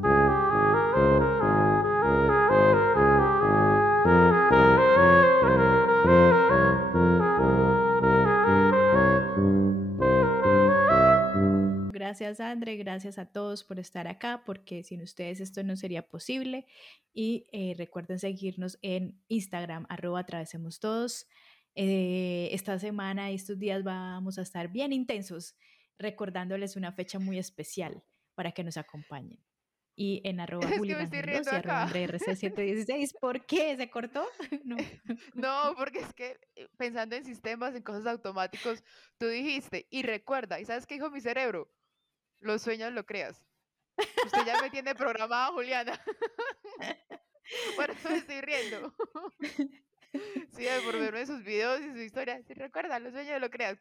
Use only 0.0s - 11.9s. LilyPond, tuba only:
\new Staff \with { instrumentName = "Tuba" } { \clef bass \time 9/8 \tempo 4. = 91 des,4 aes,,4 des,4 aes,,4. | des,4 aes,,4 des,4 aes,,4. | f,4 c,4 f,4 c,4. | f,4 c,4 f,4 c,4. |
c,4 g,4 c,4 g,4. | c,4 g,4 c,4 g,4. | }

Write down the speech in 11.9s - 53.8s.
Gracias, André. Gracias a todos por estar acá, porque sin ustedes esto no sería posible. Y eh, recuerden seguirnos en Instagram, arroba atravesemos todos. Eh, esta semana y estos días vamos a estar bien intensos, recordándoles una fecha muy especial para que nos acompañen y en arroba es que me estoy riendo y arroba 716 ¿Por qué? ¿Se cortó? No. no, porque es que eh, pensando en sistemas, en cosas automáticos, tú dijiste, y recuerda, ¿y sabes qué dijo mi cerebro? Los sueños lo creas. Usted ya me tiene programada, Juliana. Por eso me estoy riendo. Sí, por verme sus videos y su historia. Sí, recuerda, los sueños lo creas.